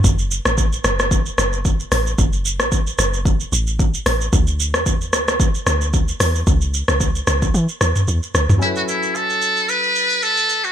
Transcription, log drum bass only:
X:1
M:4/4
L:1/16
Q:"Swing 16ths" 1/4=112
K:F#m
V:1 name="Log drum bass" clef=bass
F,,,3 A,,,3 F,,,4 F,,,4 A,,,2 | F,,,3 A,,,3 F,,,4 A,,,4 A,,,2 | D,,3 E,,3 D,,4 D,,4 E,,2 | C,,3 C,,3 C,,2 E, z E,, z E,, z D,, E,, |
z16 |]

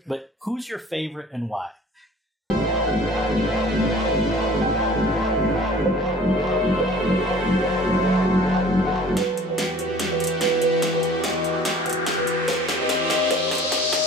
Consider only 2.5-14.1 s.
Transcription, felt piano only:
X:1
M:4/4
L:1/16
Q:"Swing 16ths" 1/4=145
K:Em
V:1 name="Felt piano"
e2 z f2 z f2 z e2 z e2 e2 | z e2 z g2 z4 e2 z f2 z | c2 z ^d2 z d2 z c2 z c2 c2 | z c2 z e2 z4 f2 z f2 z |
B2 z B2 z B2 z B2 z B2 B2 | z B2 z ^d2 z4 B2 z B2 z | c2 z ^d2 z d2 c2 z d2 z d2 |]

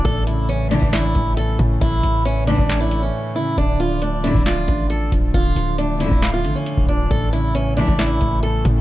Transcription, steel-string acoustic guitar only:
X:1
M:4/4
L:1/16
Q:1/4=136
K:Dm
V:1 name="Steel-string acoustic guitar"
A2 E2 ^C2 D2 E4 A2 z2 | E4 ^C2 D3 E2 C3 E2 | D2 F2 D2 E2 F4 A2 z2 | F4 D2 E3 F2 ^C3 D2 |
A2 E2 ^C2 D2 E4 A2 z2 |]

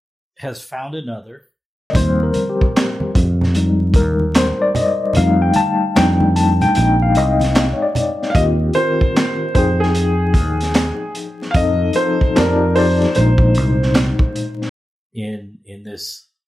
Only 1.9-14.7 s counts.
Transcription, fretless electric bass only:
X:1
M:4/4
L:1/16
Q:"Swing 16ths" 1/4=75
K:Fdor
V:1 name="Fretless electric bass" clef=bass
E,,2 z4 F,,4 E,,3 z3 | F,,2 z2 F,,4 B,,,2 C,,3 z3 | E,,2 z4 F,,4 E,,3 z3 | F,,2 z2 F,,4 B,,,2 C,,3 z3 |]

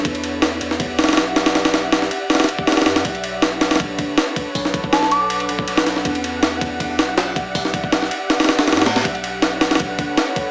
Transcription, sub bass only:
X:1
M:4/4
L:1/8
Q:1/4=160
K:Edor
V:1 name="Sub bass" clef=bass
E,,3 E,,2 B,,,3- | B,,,3 z E,,,3 F,, | B,,,4- B,,, F,,, z2 | B,,,4- B,,, B,,,3 |
E,,3 E,,2 B,,,3- | B,,,3 z E,,,2 A,,2 | B,,,4- B,,, F,,, z2 |]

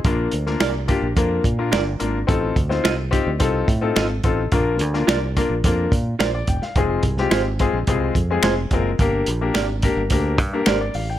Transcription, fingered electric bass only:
X:1
M:4/4
L:1/16
Q:1/4=107
K:Fdor
V:1 name="Fingered electric bass" clef=bass
B,,,2 D,,2 C,,3 B,,, F,,2 B,,2 G,,,2 A,,,2 | =A,,,2 D,,2 C,,3 D,, C,,2 =A,,2 _A,,,2 =A,,,2 | B,,,2 D,,2 C,,3 B,,, F,,2 B,,2 B,,,2 =E,,, z | F,,,2 C,,2 A,,,3 B,,, C,,2 F,,2 F,,,2 _G,,,2 |
G,,,2 B,,,2 A,,,3 G,,, D,,2 G,,2 A,,,2 =A,,,2 |]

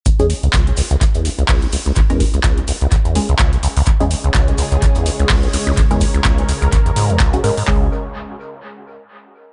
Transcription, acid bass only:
X:1
M:4/4
L:1/16
Q:"Swing 16ths" 1/4=126
K:C#dor
V:1 name="Acid bass" clef=bass
C,, E,, C,, C,, C,, B,,, C,, C,, C,, E,, C,, C,, C,, B,,, C,, C,, | C,, E,, C,, C,, C,, B,,, C,, C,, C,, E,, C,, C,, C,, B,,, C,, C,, | C,, E,, C,, C,, C,, B,,, C,, C,, C,, E,, C,, C,, C,, B,,, C,, C,, | C,, E,, C,, C,, C,, B,,, C,, C,, C,, E,, G,, E,, C,, B,,, G,, G,, |
C,,2 z12 z2 |]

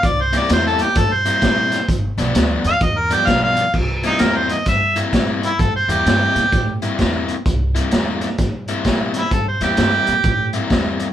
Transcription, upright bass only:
X:1
M:4/4
L:1/8
Q:"Swing" 1/4=129
K:Cmix
V:1 name="Upright bass" clef=bass
C,,2 E,,2 G,,2 B,,2 | G,,, =B,,, D,, F,, E,,2 B,,,2 | C,,2 E,,2 G,,2 B,,2 | G,, E,, G,, B,, A,,2 E,,2 |
C,,2 E,,2 G,,2 B,,2 | G,, E,, G,, B,, A,,2 E,,2 |]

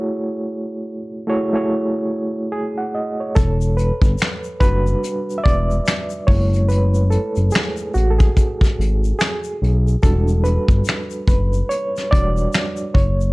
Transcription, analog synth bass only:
X:1
M:4/4
L:1/16
Q:"Swing 16ths" 1/4=72
K:F#phr
V:1 name="Analog synth bass" clef=bass
z16 | E,,,3 G,,, z2 F,,,2 z2 E,,,2 z2 F,,,2- | F,,,3 F,,, z2 A,,,2 z2 ^G,,,2 z2 B,,,2 | E,,,3 G,,, z2 F,,,2 z2 E,,,2 z2 F,,,2 |]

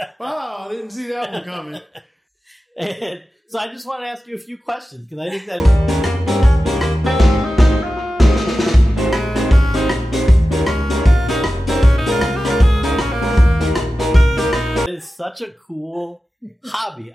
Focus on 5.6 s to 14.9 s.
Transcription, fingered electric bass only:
X:1
M:4/4
L:1/8
Q:"Swing" 1/4=156
K:Ab
V:1 name="Fingered electric bass" clef=bass
E,,2 F,, G,, E,, C,, E,,2 | A,,, z A,,, z2 A,,, z2 | A,,,2 B,,,2 A,,,2 B,,,2 | E,,2 D,,2 B,,,2 F,,,2 |
B,,,2 C,,2 D,,2 B,,,2 | E,,2 B,,,2 C,,2 B,,,2 |]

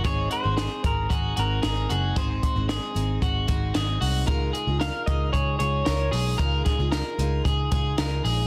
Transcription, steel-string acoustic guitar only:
X:1
M:4/4
L:1/16
Q:1/4=113
K:Abdor
V:1 name="Steel-string acoustic guitar"
[A,,E,A,=CEA]3 [A,CEA]3 [A,CEA]4 [A,CEA]2 [A,CEA]4 | [A,,E,A,=CEA]3 [A,CEA]3 [A,CEA]4 [A,CEA]2 [A,CEA]4 | [D,A,EFA]3 [EFA]3 [A,EFA]4 [A,EFA]2 [A,EFA]4 | [D,A,EFA]3 [EFA]3 [A,EFA]4 [A,EFA]2 [A,EFA]4 |]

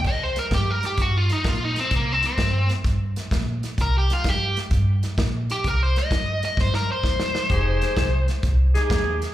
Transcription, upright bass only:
X:1
M:4/4
L:1/8
Q:"Swing" 1/4=129
K:Cm
V:1 name="Upright bass" clef=bass
C,,2 G,,2 G,,2 B,,2 | C,,2 G,,2 G,,2 B,,2 | C,,2 G,,2 G,,2 B,,2 | C,,2 G,,2 G,,2 =E,,2 |
F,,,2 C,,2 C,,2 E,,2 |]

